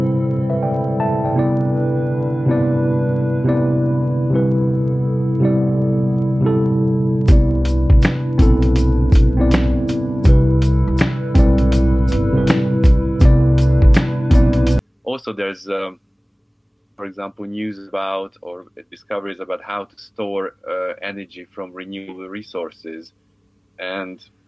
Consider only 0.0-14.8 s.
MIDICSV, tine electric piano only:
0, 0, Header, 1, 2, 480
1, 0, Start_track
1, 0, Key_signature, 0, "major"
1, 0, Tempo, 740741
1, 881, Time_signature, 4, 2, 24, 8
1, 9585, End_track
2, 0, Start_track
2, 0, Title_t, "Tine electric piano"
2, 0, Program_c, 0, 4
2, 0, Control_c, 0, 64, 127
2, 0, Note_on_c, 0, 48, 73
2, 0, Note_on_c, 0, 55, 74
2, 0, Note_on_c, 0, 64, 72
2, 0, Note_on_c, 0, 71, 86
2, 0, Note_on_c, 0, 72, 90
2, 172, Note_off_c, 0, 72, 0
2, 237, Note_off_c, 0, 48, 0
2, 242, Note_off_c, 0, 55, 0
2, 246, Note_off_c, 0, 64, 0
2, 320, Note_on_c, 0, 76, 60
2, 324, Note_off_c, 0, 71, 0
2, 324, Note_on_c, 0, 71, 50
2, 399, Note_off_c, 0, 76, 0
2, 401, Note_off_c, 0, 71, 0
2, 405, Note_on_c, 0, 79, 65
2, 407, Note_on_c, 0, 74, 60
2, 631, Note_off_c, 0, 79, 0
2, 632, Note_off_c, 0, 74, 0
2, 647, Note_on_c, 0, 81, 74
2, 650, Note_on_c, 0, 76, 59
2, 790, Note_off_c, 0, 81, 0
2, 791, Note_off_c, 0, 76, 0
2, 808, Note_on_c, 0, 79, 53
2, 811, Note_on_c, 0, 74, 46
2, 871, Note_on_c, 0, 48, 74
2, 880, Note_on_c, 0, 59, 67
2, 889, Control_c, 0, 64, 0
2, 892, Note_off_c, 0, 74, 0
2, 892, Note_on_c, 0, 64, 71
2, 900, Note_on_c, 0, 74, 88
2, 1020, Control_c, 0, 64, 127
2, 1029, Note_off_c, 0, 79, 0
2, 1546, Note_off_c, 0, 48, 0
2, 1550, Note_off_c, 0, 59, 0
2, 1556, Note_off_c, 0, 64, 0
2, 1560, Note_off_c, 0, 74, 0
2, 1595, Note_on_c, 0, 48, 80
2, 1607, Note_on_c, 0, 59, 75
2, 1615, Note_on_c, 0, 64, 76
2, 1627, Note_on_c, 0, 74, 96
2, 2157, Note_off_c, 0, 48, 0
2, 2164, Note_off_c, 0, 59, 0
2, 2168, Note_off_c, 0, 64, 0
2, 2173, Note_off_c, 0, 74, 0
2, 2230, Note_on_c, 0, 48, 84
2, 2238, Note_on_c, 0, 59, 74
2, 2251, Note_on_c, 0, 64, 73
2, 2260, Note_on_c, 0, 74, 90
2, 2757, Note_off_c, 0, 48, 0
2, 2761, Note_off_c, 0, 59, 0
2, 2767, Note_off_c, 0, 64, 0
2, 2772, Note_off_c, 0, 74, 0
2, 2791, Note_on_c, 0, 48, 77
2, 2805, Note_on_c, 0, 55, 68
2, 2808, Control_c, 0, 64, 0
2, 2815, Note_on_c, 0, 64, 71
2, 2822, Note_on_c, 0, 71, 78
2, 2921, Control_c, 0, 64, 127
2, 3466, Note_off_c, 0, 48, 0
2, 3473, Note_off_c, 0, 55, 0
2, 3478, Note_off_c, 0, 64, 0
2, 3481, Note_off_c, 0, 71, 0
2, 3502, Note_on_c, 0, 48, 79
2, 3511, Note_on_c, 0, 55, 74
2, 3522, Note_on_c, 0, 64, 70
2, 3533, Note_on_c, 0, 74, 93
2, 4071, Note_off_c, 0, 48, 0
2, 4076, Note_off_c, 0, 55, 0
2, 4081, Note_off_c, 0, 64, 0
2, 4086, Note_off_c, 0, 74, 0
2, 4157, Note_on_c, 0, 48, 78
2, 4165, Note_on_c, 0, 55, 72
2, 4178, Note_on_c, 0, 64, 69
2, 4190, Note_on_c, 0, 69, 88
2, 4681, Note_off_c, 0, 48, 0
2, 4684, Note_off_c, 0, 55, 0
2, 4691, Note_off_c, 0, 64, 0
2, 4697, Note_off_c, 0, 69, 0
2, 4715, Note_on_c, 0, 48, 74
2, 4724, Note_on_c, 0, 59, 67
2, 4730, Control_c, 0, 64, 0
2, 4734, Note_on_c, 0, 64, 69
2, 4744, Note_on_c, 0, 74, 72
2, 4836, Control_c, 0, 64, 127
2, 5388, Note_off_c, 0, 48, 0
2, 5392, Note_off_c, 0, 59, 0
2, 5397, Note_off_c, 0, 64, 0
2, 5402, Note_off_c, 0, 74, 0
2, 5430, Note_on_c, 0, 60, 79
2, 5436, Note_on_c, 0, 59, 74
2, 5448, Note_on_c, 0, 64, 77
2, 5459, Note_on_c, 0, 69, 83
2, 5995, Note_off_c, 0, 60, 0
2, 5998, Note_off_c, 0, 59, 0
2, 6004, Note_off_c, 0, 64, 0
2, 6009, Note_off_c, 0, 69, 0
2, 6072, Note_on_c, 0, 60, 72
2, 6079, Note_on_c, 0, 59, 78
2, 6089, Note_on_c, 0, 64, 72
2, 6099, Note_on_c, 0, 74, 88
2, 6598, Note_off_c, 0, 60, 0
2, 6602, Note_off_c, 0, 59, 0
2, 6606, Note_off_c, 0, 64, 0
2, 6611, Note_off_c, 0, 74, 0
2, 6636, Note_on_c, 0, 48, 77
2, 6646, Note_on_c, 0, 55, 74
2, 6648, Control_c, 0, 64, 0
2, 6654, Note_on_c, 0, 64, 74
2, 6667, Note_on_c, 0, 71, 77
2, 6761, Control_c, 0, 64, 127
2, 7308, Note_off_c, 0, 48, 0
2, 7313, Note_off_c, 0, 55, 0
2, 7317, Note_off_c, 0, 64, 0
2, 7324, Note_off_c, 0, 71, 0
2, 7351, Note_on_c, 0, 60, 90
2, 7361, Note_on_c, 0, 55, 74
2, 7374, Note_on_c, 0, 64, 74
2, 7380, Note_on_c, 0, 74, 97
2, 7916, Note_off_c, 0, 60, 0
2, 7921, Note_off_c, 0, 55, 0
2, 7927, Note_off_c, 0, 64, 0
2, 7930, Note_off_c, 0, 74, 0
2, 7989, Note_on_c, 0, 48, 84
2, 7999, Note_on_c, 0, 55, 69
2, 8010, Note_on_c, 0, 64, 69
2, 8018, Note_on_c, 0, 71, 85
2, 8516, Note_off_c, 0, 48, 0
2, 8522, Note_off_c, 0, 55, 0
2, 8527, Note_off_c, 0, 64, 0
2, 8531, Note_off_c, 0, 71, 0
2, 8554, Note_on_c, 0, 48, 80
2, 8566, Note_on_c, 0, 59, 77
2, 8567, Control_c, 0, 64, 0
2, 8574, Note_on_c, 0, 64, 72
2, 8586, Note_on_c, 0, 74, 99
2, 8679, Control_c, 0, 64, 127
2, 9228, Note_off_c, 0, 48, 0
2, 9233, Note_off_c, 0, 59, 0
2, 9237, Note_off_c, 0, 64, 0
2, 9243, Note_off_c, 0, 74, 0
2, 9265, Note_on_c, 0, 60, 73
2, 9277, Note_on_c, 0, 59, 80
2, 9288, Note_on_c, 0, 64, 78
2, 9298, Note_on_c, 0, 74, 96
2, 9585, Note_off_c, 0, 59, 0
2, 9585, Note_off_c, 0, 60, 0
2, 9585, Note_off_c, 0, 64, 0
2, 9585, Note_off_c, 0, 74, 0
2, 9585, End_track
0, 0, End_of_file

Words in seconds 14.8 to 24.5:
also there's, um, for example, news about or discoveries about how to store uh, energy from renewable resources. And